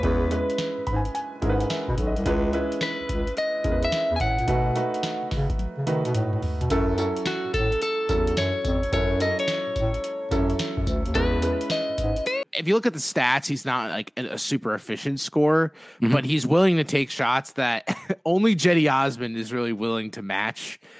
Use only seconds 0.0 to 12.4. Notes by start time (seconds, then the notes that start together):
Already playing: B4
0.03 E2 G#3 C#4 E4 B4, kick, closed hi-hat
0.31 G#3 C#4 E4 B4, closed hi-hat
0.50 closed hi-hat
0.58 snare, closed hi-hat
0.78 G#2
0.87 G#2 B5, kick, closed hi-hat
0.96 G#5
1.05 closed hi-hat
1.15 G#5, closed hi-hat
1.42 G#2 G#3 C#4 E4 A#4, kick, closed hi-hat
1.49 B4 F#5
1.60 closed hi-hat
1.70 E5, snare, closed hi-hat
1.88 B2, kick
1.98 B1, kick, closed hi-hat
2.07 D#5
2.16 C2, closed hi-hat
2.25 C#2 G#3 C#4 E4 B4, kick, closed hi-hat
2.53 G#3 C#4 E4 B4, closed hi-hat
2.72 closed hi-hat
2.81 B4, snare, closed hi-hat
3.00 C#2
3.09 C#2, kick, closed hi-hat
3.27 closed hi-hat
3.37 D#5, closed hi-hat
3.64 E2 G#3 C#4 E4 A#4, kick, closed hi-hat
3.72 B4
3.83 E5, closed hi-hat
3.92 snare, closed hi-hat
4.11 E2
4.16 G#5, kick, closed hi-hat
4.20 A2 F#5
4.39 A#2, closed hi-hat
4.47 B2 A3 D#4 F#4 B4, kick, closed hi-hat
4.75 A3 D#4 F#4 B4, closed hi-hat
4.94 closed hi-hat
5.03 snare, closed hi-hat
5.22 C#3
5.31 C#3, kick, snare, open hi-hat
5.50 kick, closed hi-hat
5.59 closed hi-hat, high tom
5.78 C#3
5.86 D#3 A3 D#4 F#4 B4, closed hi-hat, mid tom
6.05 B2, closed hi-hat
6.15 A2, closed hi-hat, mid tom
6.33 A2, mid tom
6.42 floor tom, open hi-hat
6.61 B2, closed hi-hat, floor tom
6.70 F#2 F#3 C#4 E4 A4, kick, closed hi-hat, tambourine
6.97 F#3 C#4 E4 A4, closed hi-hat, tambourine
7.17 closed hi-hat
7.26 F#4, snare, closed hi-hat, tambourine
7.45 A2
7.54 A2 A4, kick, closed hi-hat, tambourine
7.72 closed hi-hat
7.81 A4, closed hi-hat
8.09 E2 F#3 C#4 E4 A4, kick, closed hi-hat, tambourine
8.27 closed hi-hat
8.37 F#2 C#5, snare, closed hi-hat, tambourine
8.65 F2, kick, closed hi-hat, tambourine
8.83 closed hi-hat
8.92 F#2 F#3 C#4 E4 A4 C#5, kick, closed hi-hat, tambourine
9.20 F#3 C#4 E4 A4 D#5, closed hi-hat, tambourine
9.39 C#5, closed hi-hat
9.48 snare, closed hi-hat, tambourine
9.67 A2
9.76 A2, kick, closed hi-hat, tambourine
9.94 closed hi-hat
10.04 closed hi-hat
10.31 F#2 F#3 C#4 E4 A4, kick, closed hi-hat, tambourine
10.50 closed hi-hat
10.59 snare, closed hi-hat, tambourine
10.77 F#2, kick
10.87 D2, kick, closed hi-hat, tambourine
11.06 D#2, closed hi-hat
11.14 E2 G#3 C#4 E4 B4, kick, closed hi-hat, tambourine
11.42 G#3 C#4 E4 B4, closed hi-hat, tambourine
11.61 closed hi-hat
11.70 D#5, snare, closed hi-hat, tambourine
11.89 G#2
11.98 G#2, kick, closed hi-hat, tambourine
12.16 closed hi-hat
12.26 C#5, closed hi-hat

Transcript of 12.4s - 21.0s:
if you look at the stats, he's not like a, super efficient scorer, mm-hmm. but he's willing to take shots that only Cedi Osman is really willing to match